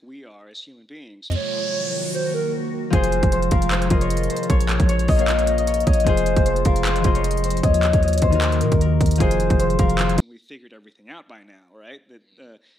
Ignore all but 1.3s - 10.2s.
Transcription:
Already playing: riser
1.31 closed hi-hat
1.36 D#3 F#3 A#3 F#4 C#5
2.14 C5
2.34 A#4
2.90 F1 C3 F3 G#3 F4 G#4 C5, kick, closed hi-hat
2.95 C5
3.04 closed hi-hat
3.12 closed hi-hat
3.23 F1, kick, closed hi-hat
3.32 C5, closed hi-hat
3.42 closed hi-hat
3.51 F1 A#4 F5, kick, closed hi-hat
3.62 closed hi-hat
3.71 C5, clap, closed hi-hat
3.82 closed hi-hat
3.88 F1 F3 F4 G#4 D#5, kick, closed hi-hat
3.93 A#4
4.01 C#5, closed hi-hat
4.10 closed hi-hat
4.17 closed hi-hat
4.23 closed hi-hat
4.30 C5, closed hi-hat
4.36 closed hi-hat
4.43 closed hi-hat
4.50 A#1 C#3 A#3 C#5, kick, closed hi-hat
4.60 closed hi-hat
4.69 clap, closed hi-hat
4.80 A#1, kick, closed hi-hat
4.89 C#5, closed hi-hat
4.99 closed hi-hat
5.08 A#1 D#5, kick, open hi-hat
5.16 A#3 A#4 C#5, closed hi-hat
5.21 F5
5.28 C#5, clap, closed hi-hat
5.39 closed hi-hat
5.47 D#5, closed hi-hat
5.58 D#5, closed hi-hat
5.67 C#5, closed hi-hat
5.74 closed hi-hat
5.80 closed hi-hat
5.86 A#1 C#5 D#5, kick, closed hi-hat
5.93 closed hi-hat
6.00 closed hi-hat
6.04 F1 C3 F3 G#3 F4 G#4 C5, kick, closed hi-hat
6.09 C5
6.17 closed hi-hat
6.26 closed hi-hat
6.36 F1, kick, closed hi-hat
6.46 C5, closed hi-hat
6.56 closed hi-hat
6.65 F1 A#4 F5, kick, closed hi-hat
6.76 closed hi-hat
6.85 C5, clap, closed hi-hat
6.96 closed hi-hat
7.02 F1 F3 F4 G#4 D#5, kick, closed hi-hat
7.07 C5
7.15 C#5, closed hi-hat
7.24 closed hi-hat
7.31 closed hi-hat
7.37 closed hi-hat
7.44 C5, closed hi-hat
7.50 closed hi-hat
7.57 closed hi-hat
7.63 D#2 D#3 F#3 A#3 F#4 C#5 D#5, kick, closed hi-hat
7.74 closed hi-hat
7.83 clap, closed hi-hat
7.93 D#2, kick, closed hi-hat
8.03 D#5, closed hi-hat
8.08 closed hi-hat
8.13 closed hi-hat
8.18 closed hi-hat
8.22 D#2 C5, kick, closed hi-hat
8.30 D#3 D#4 F#4, closed hi-hat
8.35 A#4
8.42 C5, clap, closed hi-hat
8.52 closed hi-hat
8.61 A#2 A#4, closed hi-hat
8.72 D#2, kick, closed hi-hat
8.81 A#4, closed hi-hat
9.01 D#2, kick, closed hi-hat
9.06 closed hi-hat
9.11 closed hi-hat
9.16 F3 F4, closed hi-hat
9.20 F1 C3 F3 G#3 F4 G#4 C5, kick, closed hi-hat
9.31 closed hi-hat
9.40 closed hi-hat
9.50 F1, kick, closed hi-hat
9.59 C5, closed hi-hat
9.70 closed hi-hat
9.79 F1 A#4 F5, kick, closed hi-hat
9.90 closed hi-hat
9.99 C5, clap, closed hi-hat
10.09 closed hi-hat
10.16 F3

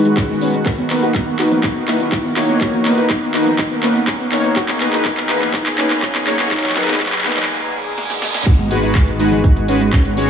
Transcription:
Already playing: G#1 B2 D#3 G#3 F#4
0.05 G#3 F#4 B4, closed hi-hat
0.17 C#4, kick, clap, closed hi-hat
0.29 G#3
0.41 G#3 C#4 F#4 B4, open hi-hat
0.54 G#3, closed hi-hat
0.66 B1 A#3 A#4, kick, clap, closed hi-hat, riser
0.78 B3, closed hi-hat, high conga
0.90 A#3 B3 D#4 B4, clap, open hi-hat
1.03 A#3 D#4 F#4 B4, closed hi-hat
1.15 B3, kick, clap, closed hi-hat
1.27 B3
1.39 A#3 D#4 F#4 B4, clap, open hi-hat
1.51 B3, closed hi-hat, low conga
1.63 F#4, kick, clap, closed hi-hat
1.76 B3
1.88 A#3 D#4 E4 B4, clap, open hi-hat
2.00 B3, closed hi-hat
2.12 E4, kick, clap, closed hi-hat
2.25 B3
2.37 A#3 D#4 E4 C#5, clap, open hi-hat
2.49 B3, closed hi-hat
2.61 F#4, kick, clap, closed hi-hat
2.73 B3, closed hi-hat, high conga, low conga
2.85 A#3 B3 D#4 B4, clap, open hi-hat
2.98 A#3 D#4 B4, closed hi-hat
3.10 B3, kick, clap, closed hi-hat
3.22 B3
3.34 A#3 D#4 B4, clap, open hi-hat
3.47 B3, closed hi-hat, low conga
3.59 D#4, kick, clap, closed hi-hat
3.71 B3
3.83 A#3 C#4 D#4 B4, clap, open hi-hat
3.95 B3, closed hi-hat
4.07 C#4, kick, clap, closed hi-hat
4.20 B3
4.32 A#3 C#4 D#4 C#5, clap, open hi-hat
4.44 B3, closed hi-hat
4.56 F#4 G#4, kick, clap, closed hi-hat
4.68 B3, clap, closed hi-hat, high conga
4.80 A#3 B3 D#4 B4, clap, open hi-hat
4.93 A#3 D#4 B4, clap, closed hi-hat
5.05 B3, kick, clap, closed hi-hat
5.17 B3, clap
5.29 A#3 D#4 B4, clap, open hi-hat
5.42 B3, clap, closed hi-hat, low conga
5.54 D#4, kick, clap, closed hi-hat
5.66 B3, clap
5.78 A#3 C#4 D#4 B4, clap, open hi-hat
5.90 B3, clap, closed hi-hat
6.02 C#4, kick, clap, closed hi-hat
6.15 B3, clap
6.27 A#3 C#4 D#4 C#5, clap, open hi-hat
6.39 B3, clap, closed hi-hat
6.51 D#4, kick, clap, closed hi-hat
6.57 clap
6.64 F#3, clap, closed hi-hat, high conga, low conga
6.70 clap
6.76 F#3 A#3 D#4 B4, clap, open hi-hat, high conga
6.82 clap
6.88 A#3 B3 D#4 B4, clap, closed hi-hat
6.94 clap
7.00 F#3, kick, clap, closed hi-hat
7.06 clap
7.12 F#3, clap, closed hi-hat
7.18 clap
7.24 A#3 B3 D#4 B4, clap, open hi-hat
7.31 clap
7.37 F#3, clap, closed hi-hat, low conga
7.43 clap
7.49 reverse cymbal
7.98 snare
8.10 snare
8.22 snare
8.34 snare
8.46 G#1 D#3 G#3 B3 F#4, kick, closed hi-hat, crash, impact, shaker
8.59 G#3, high conga, shaker
8.71 G#3 F#4 B4, open hi-hat
8.83 G#3 D#4 F#4 B4, closed hi-hat, shaker
8.95 G#3, kick, clap, closed hi-hat, shaker
9.08 G#3, closed hi-hat, shaker
9.20 G#3 D#4 F#4 B4, open hi-hat
9.32 G#3, closed hi-hat, low conga, shaker
9.43 D#4, kick, closed hi-hat, shaker
9.56 G#3, closed hi-hat, shaker
9.68 G#3 C#4 F#4 B4, open hi-hat
9.80 G#3, closed hi-hat, shaker
9.93 C#4, kick, clap, closed hi-hat, shaker
10.05 G#3, closed hi-hat, shaker
10.17 G#3 C#4 F#4 C#5, open hi-hat

